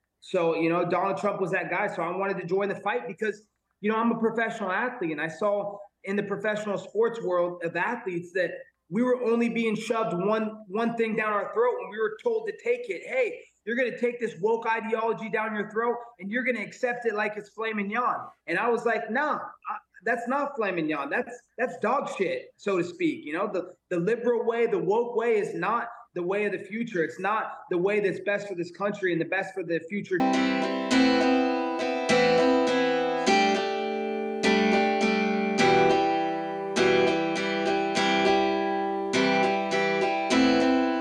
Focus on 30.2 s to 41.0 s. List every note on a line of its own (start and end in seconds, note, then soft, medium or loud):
30.20 30.32 G3 soft
30.20 30.33 C4 medium
30.20 30.33 E4 medium
30.33 30.62 E3 medium
30.33 30.62 G3 medium
30.33 30.62 C4 medium
30.33 30.60 E4 medium
30.62 30.91 G3 soft
30.62 30.90 C4 soft
30.62 30.91 E4 medium
30.91 31.21 A2 medium
30.91 31.20 E3 medium
30.91 31.20 B3 medium
30.91 31.21 C4 medium
30.91 31.19 E4 loud
31.20 31.79 B3 medium
31.20 31.80 C4 soft
31.20 31.78 E4 medium
31.79 32.09 B3 medium
31.79 32.08 C4 soft
31.79 32.09 E4 medium
32.09 32.38 A2 medium
32.09 32.38 E3 medium
32.09 32.38 B3 medium
32.09 32.38 C4 loud
32.09 32.36 E4 loud
32.38 32.67 B3 medium
32.38 32.66 C4 medium
32.38 32.67 E4 medium
32.67 33.26 E3 medium
32.67 33.26 B3 medium
32.67 33.26 C4 medium
32.67 33.27 E4 medium
33.26 33.56 G3 medium
33.26 33.55 A3 medium
33.26 33.54 D4 loud
33.26 33.53 G4 loud
33.55 34.43 A3 soft
33.55 34.43 D4 soft
33.55 34.43 G4 medium
34.43 34.73 G3 medium
34.43 34.73 A3 loud
34.43 34.72 D4 loud
34.43 34.70 G4 loud
34.72 35.00 A3 medium
34.72 35.01 D4 medium
34.72 35.02 G4 medium
35.01 35.57 G3 medium
35.01 35.58 A3 medium
35.01 35.59 D4 medium
35.01 35.58 G4 medium
35.58 35.89 E2 medium
35.58 35.89 B2 medium
35.58 35.89 E3 medium
35.58 35.89 G3 medium
35.58 35.89 E4 medium
35.58 35.88 G4 medium
35.89 36.77 E3 soft
35.89 36.76 G3 medium
35.89 36.77 E4 medium
35.89 36.77 G4 medium
36.76 37.06 E2 medium
36.76 37.07 B2 medium
36.76 37.07 E3 medium
36.76 37.07 G3 medium
36.76 37.06 E4 medium
36.76 37.05 G4 loud
37.07 37.34 E3 soft
37.07 37.35 G3 soft
37.07 37.35 E4 soft
37.07 37.36 G4 medium
37.35 37.66 E3 medium
37.35 37.66 G3 medium
37.35 37.66 E4 medium
37.35 37.64 G4 medium
37.66 37.95 E3 soft
37.66 37.96 G3 soft
37.66 37.96 E4 soft
37.66 37.95 G4 medium
37.95 38.25 C3 medium
37.95 38.25 E3 medium
37.95 38.26 G3 medium
37.95 38.25 E4 medium
37.95 38.24 G4 medium
38.25 39.13 G3 soft
38.25 39.14 E4 medium
38.25 39.13 G4 medium
39.13 39.43 C3 medium
39.13 39.43 E3 medium
39.13 39.43 G3 medium
39.13 39.42 E4 medium
39.13 39.42 G4 medium
39.43 39.70 G3 soft
39.43 39.71 E4 medium
39.43 39.71 G4 medium
39.71 40.01 E3 medium
39.71 40.01 G3 medium
39.71 40.01 E4 medium
39.71 40.00 G4 medium
40.01 40.31 G3 soft
40.01 40.31 E4 soft
40.01 40.31 G4 medium
40.30 40.60 A2 medium
40.30 40.60 E3 medium
40.30 40.60 B3 medium
40.30 40.60 C4 medium
40.30 40.59 E4 medium
40.60 41.01 B3 medium
40.60 41.01 C4 soft
40.60 41.01 E4 medium